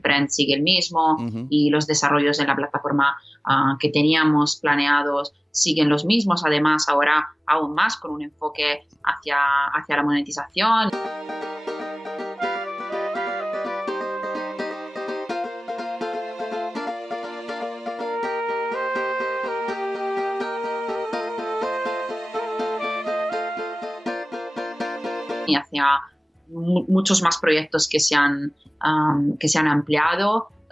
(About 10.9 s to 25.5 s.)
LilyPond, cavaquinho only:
\new Staff \with { instrumentName = "Cavaquinho" } { \time 6/8 \key bes \major \tempo 4. = 82 <g' bes' ees'' g''>16 <bes' ees'' g''>16 r16 <bes' ees'' g''>16 <g' bes' ees'' g''>16 r16 <g' bes' ees'' g''>16 <bes' ees'' g''>16 r16 <bes' ees'' g''>16 <g' bes' ees'' g''>16 r16 | <f' g' b' d''>16 <g' b' d''>16 r16 <g' b' d''>16 <f' g' b' d''>16 r16 <f' g' b' d''>16 <g' b' d''>16 r16 <g' b' d''>16 <f' g' b' d''>16 r16 | <ees' g' c'' ees''>16 <g' c'' ees''>16 r16 <g' c'' ees''>16 <ees' g' c'' ees''>16 r16 <ees' g' c'' ees''>16 <g' c'' ees''>16 r16 <g' c'' ees''>16 <ees' g' c'' ees''>16 r16 | <f' bes' c'' f''>16 <bes' c'' f''>16 r16 <bes' c'' f''>16 <f' bes' c'' f''>16 r16 <f' a' c'' f''>16 <a' c'' f''>16 r16 <a' c'' f''>16 <f' a' c'' f''>16 r16 |
<d' bes' d'' f''>16 <bes' d'' f''>16 r16 <bes' d'' f''>16 <d' bes' d'' f''>16 r16 <d' bes' d'' f''>16 <bes' d'' f''>16 r16 <bes' d'' f''>16 <d' bes' d'' f''>16 r16 | \key ees \major <g' bes' ees'' g''>16 r16 <g' bes' ees'' g''>16 r16 <g' bes' ees'' g''>16 r16 <g' bes' ees'' g''>16 r16 <g' bes' ees'' g''>16 r16 <g' bes' ees'' g''>16 r16 | <g' bes' ees'' g''>16 r16 <g' bes' ees'' g''>16 r16 <g' bes' ees'' g''>16 r16 <g' bes' ees'' g''>16 r16 <g' bes' ees'' g''>16 r16 <g' bes' ees'' g''>16 r16 | <f' a' c'' ees''>16 r16 <f' a' c'' ees''>16 r16 <f' a' c'' ees''>16 r16 <f' a' c'' ees''>16 r16 <f' a' c'' ees''>16 r16 <f' a' c'' ees''>16 r16 |
<f' a' c'' ees''>16 r16 <f' a' c'' ees''>16 r16 <f' a' c'' ees''>16 r16 <f' a' c'' ees''>16 r16 <f' a' c'' ees''>16 r16 <f' a' c'' ees''>16 r16 | <f' bes' c'' d''>16 r16 <f' bes' c'' d''>16 r16 <f' bes' c'' d''>16 r16 <f' bes' c'' d''>16 r16 <f' bes' c'' d''>16 r16 <f' bes' c'' d''>16 r16 | }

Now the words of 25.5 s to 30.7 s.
y hacia muchos más proyectos que se han, que se han ampliado.